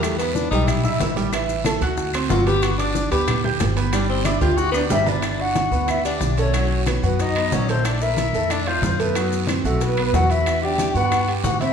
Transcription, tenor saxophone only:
\new Staff \with { instrumentName = "Tenor saxophone" } { \time 4/4 \key g \major \tempo 4 = 184 a8 b8 d'8 ees'8 e'4. r8 | r2. f'8 g'8 | fis'8 d'4 g'4 r4. | d'8 c'8 e'8 f'8 fis'8 b8 e'8 d'8~ |
d'8 fis'4. e'8 d'4 cis'8~ | cis'4 r8 b8 dis'4 cis'8 c'8 | d'8 e'4. d'8 c'4 b8~ | b4 r8 a8 b4 fis'8 e'8~ |
e'8 g'4 fis'4 r8 fis'8 e'8 | }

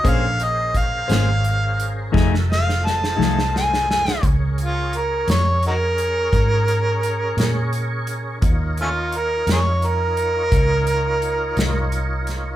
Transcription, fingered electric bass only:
\new Staff \with { instrumentName = "Fingered electric bass" } { \clef bass \time 12/8 \key bes \minor \tempo 4. = 57 bes,,4. aes,,4. f,,4. c,4. | des,4. f,4. aes,4. bes,4. | ees,4. f,4. des,4. c,4. | }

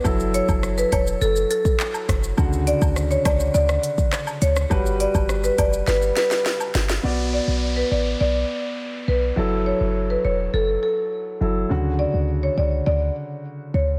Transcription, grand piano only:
\new Staff \with { instrumentName = "Grand piano" } { \time 4/4 \key b \minor \tempo 4 = 103 <fis e' a'>1 | <cis d fis'>1 | <g fis' b'>1 | <b fis' d''>1 |
<fis e' a'>2.~ <fis e' a'>8 <fis e' a'>8 | <cis d fis'>1 | }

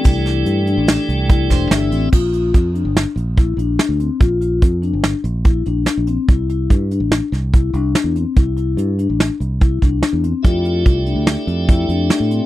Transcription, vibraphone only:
\new Staff \with { instrumentName = "Vibraphone" } { \time 5/4 \key bes \lydian \tempo 4 = 144 e'8 e'4 d'4 r8 e'8 d'8 d'8 c'8 | f'8 f'4 d'4 r8 e'8 d'8 d'8 c'8 | f'8 f'4 d'4 r8 e'8 d'8 d'8 c'8 | e'8 e'4 d'4 r8 e'8 d'8 d'8 c'8 |
e'8 e'4 d'4 r8 e'8 d'8 d'8 c'8 | f'8 f'4 d'4 r8 e'8 d'8 d'8 c'8 | }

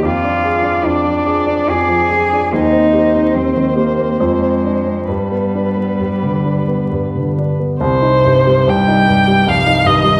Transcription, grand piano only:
\new Staff \with { instrumentName = "Grand piano" } { \time 3/4 \key c \minor \tempo 4 = 71 f,16 d'16 aes'16 d'16 f,16 f16 aes'16 d'16 f,16 f16 aes'16 d'16 | ees,16 c'16 g'16 c'16 ees,16 ees16 g'16 c'16 f,16 c'16 d'16 c'16 | g,16 b16 d'16 b16 g,16 d16 d'16 b16 g,16 d16 d'16 b16 | c,16 ees'16 g,16 g16 c,16 ees'16 g,16 g16 c,16 ees'16 g,16 g16 | }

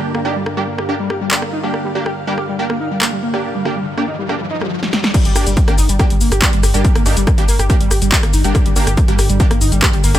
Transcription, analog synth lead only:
\new Staff \with { instrumentName = "Analog synth lead" } { \time 4/4 \key g \minor \tempo 4 = 141 r16 bes16 ees'16 g16 r16 g16 bes16 g'16 r16 g16 g'16 g16 r16 bes16 ees'16 g16 | r16 g16 bes16 g'16 r16 g16 g'16 g16 r16 bes16 ees'16 g16 r16 g16 bes16 g'16 | r16 g16 g'16 g16 r16 bes16 ees'16 g16 r16 g16 ees'16 g16 r4 | r16 g16 g'16 g16 r16 bes16 ees'16 g16 r16 g16 bes16 g'16 r16 g16 g'16 g16 |
r16 bes16 ees'16 g16 r16 g16 bes16 g'16 r16 g16 g'16 g16 r16 bes16 ees'16 g16 | r16 g16 bes16 g'16 r16 g16 g'16 g16 r16 bes16 ees'16 g16 r16 g16 bes16 g'16 | }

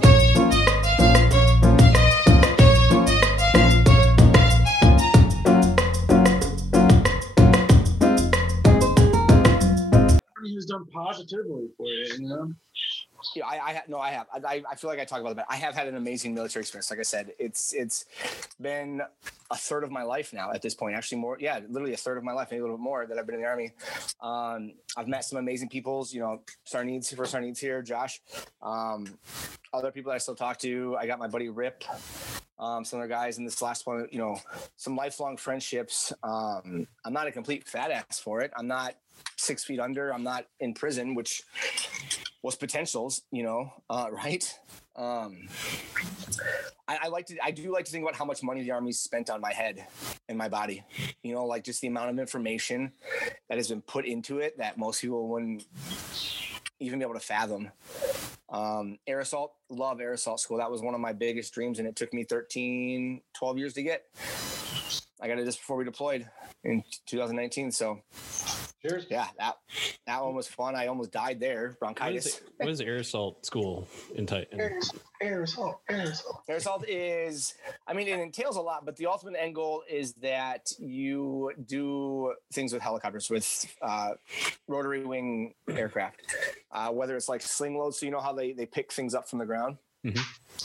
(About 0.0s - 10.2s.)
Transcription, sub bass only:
\new Staff \with { instrumentName = "Sub bass" } { \clef bass \time 4/4 \key bes \minor \tempo 4 = 94 bes,,8 r16 aes,,8. bes,,8 bes,,8. bes,,8 r16 des,16 r16 | bes,,8 r16 aes,,8. bes,,8 bes,,8. bes,,8 r16 des,16 r16 | ges,,8 r16 f,,8. ges,,8 ges,,8. ges,,8 r16 bes,,16 r16 | f,,8 r16 f,,8. ges,,8 f,,8. f,,8 r16 aes,,16 r16 | }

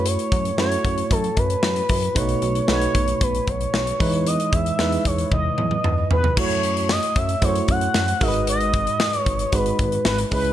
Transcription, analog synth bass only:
\new Staff \with { instrumentName = "Analog synth bass" } { \clef bass \time 4/4 \key fis \dorian \tempo 4 = 114 fis,8 fis,8 fis,8 fis,8 fis,8 fis,8 fis,8 fis,8 | b,,8 b,,8 b,,8 b,,8 b,,8 b,,8 b,,8 e,8~ | e,8 e,8 e,8 e,8 e,8 e,8 e,8 e,8 | fis,4~ fis,16 r16 fis,8 fis,8 fis,8 fis,8 gis,,8~ |
gis,,4~ gis,,16 r16 gis,,8 gis,,8 gis,,8 gis,,8 cis,8 | }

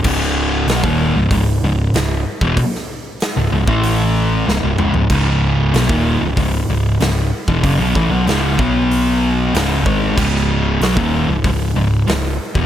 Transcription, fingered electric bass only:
\new Staff \with { instrumentName = "Fingered electric bass" } { \clef bass \time 4/4 \key cis \minor \tempo 4 = 95 cis,,4 b,,16 dis,,8 cis,,16 cis,,8 cis,,8 cis,,8 r16 e,,16 | r4 r16 cis,,16 cis,,16 a,,4~ a,,16 cis,,16 cis,,16 cis,,16 cis,,16 | cis,,4 b,,16 dis,,8 cis,,16 cis,,8 cis,,8 cis,,8 r16 e,,16 | fis,,16 b,,16 a,,16 b,,16 cis,,8 b,,4. cis,,8 gis,,8 |
cis,,4 b,,16 dis,,8 cis,,16 cis,,8 cis,,8 cis,,8 r16 e,,16 | }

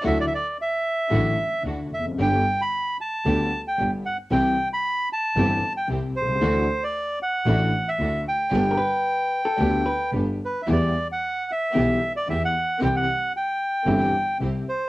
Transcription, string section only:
\new Staff \with { instrumentName = "String section" } { \time 4/4 \key g \major \tempo 4 = 113 <d' e' fis'>8 r4. <d' e' fis'>8 r8 <d' e' fis'>8 r8 | <b d' g'>8 r4. <b d' g'>8 r8 <b d' g'>8 r8 | <c' e' g'>8 r4. <c' e' g'>8 r8 <c' e' g'>8 r8 | <d' e' fis'>8 r4. <d' e' fis'>8 r8 <d' e' fis'>8 r8 |
<b d' g'>8 r4. <b d' g'>8 r8 <b d' g'>8 r8 | <b e' g'>8 r4. <b e' g'>8 r8 <b e' g'>8 r8 | <c' e' g'>8 r4. <c' e' g'>8 r8 <c' e' g'>8 r8 | }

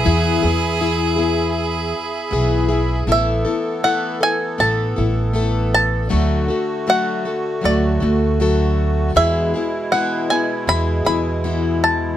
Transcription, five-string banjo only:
\new Staff \with { instrumentName = "Five-string banjo" } { \time 4/4 \key e \mixolydian \tempo 4 = 79 r1 | e''4 fis''8 gis''8 a''4 r8 a''8~ | a''4 fis''4 d''4. r8 | e''4 fis''8 gis''8 b''8 b''4 a''8 | }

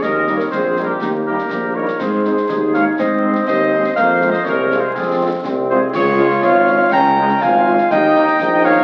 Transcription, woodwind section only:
\new Staff \with { instrumentName = "Woodwind section" } { \time 2/4 \key aes \major \tempo 4 = 122 \tuplet 3/2 { bes'4 bes'8 aes'4 g'8 } | ees'8 g'4 bes'8 | aes'4. des''8 | c''4 c''4 |
\tuplet 3/2 { c''4 c''8 bes'4 aes'8 } | f'8 r4 aes'8 | aes'4 des''4 | g''4 f''4 |
ees''4. des''8 | }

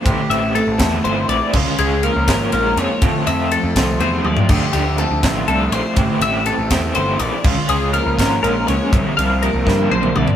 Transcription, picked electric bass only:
\new Staff \with { instrumentName = "Picked electric bass" } { \clef bass \time 6/8 \key a \phrygian \tempo 4. = 81 a,,16 r16 a,,8. a,,16 e,8 g,,8 bes,,16 r16 | des,16 r16 des,8. des,16 aes,,8 bes,,8 f,16 r16 | f,16 r16 f,8. f,16 c,8 e,8 ees,16 r16 | d,16 r16 d,8. d,16 a,,8 c,8 bes,,16 r16 |
a,,16 r16 a,,8. a,,16 e,8 g,,8 bes,,16 r16 | des,16 r16 des,8. des,16 aes,,8 bes,,8 des,16 r16 | c,16 r16 c,8. c,16 g,8 bes,,8 c,16 r16 | }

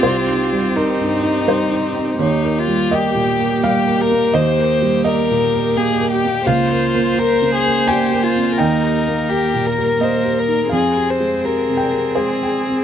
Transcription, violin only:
\new Staff \with { instrumentName = "Violin" } { \time 3/4 \key ees \mixolydian \tempo 4 = 84 f'4 ees'2 | ees'8 f'8 g'4 g'8 bes'8 | c''4 bes'4 aes'8 g'8 | f'4 bes'8 aes'8 g'8 f'8 |
ees'4 g'8 bes'8 c''8 bes'8 | aes'8 c''8 bes'4 aes'4 | }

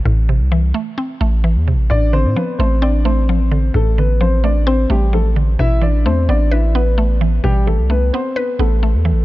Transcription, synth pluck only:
\new Staff \with { instrumentName = "Synth pluck" } { \clef bass \time 4/4 \key d \dorian \tempo 4 = 130 <a, c e a c'>8 c8 e8 a8 c'8 a8 e8 c8 | a,8 d8 f8 a8 c'8 a8 f8 d8 | a,8 d8 f8 a8 c'8 a8 f8 d8 | b,8 e8 a8 b8 b'8 b8 a8 e8 |
b,8 e8 a8 b8 b'8 b8 a8 e8 | }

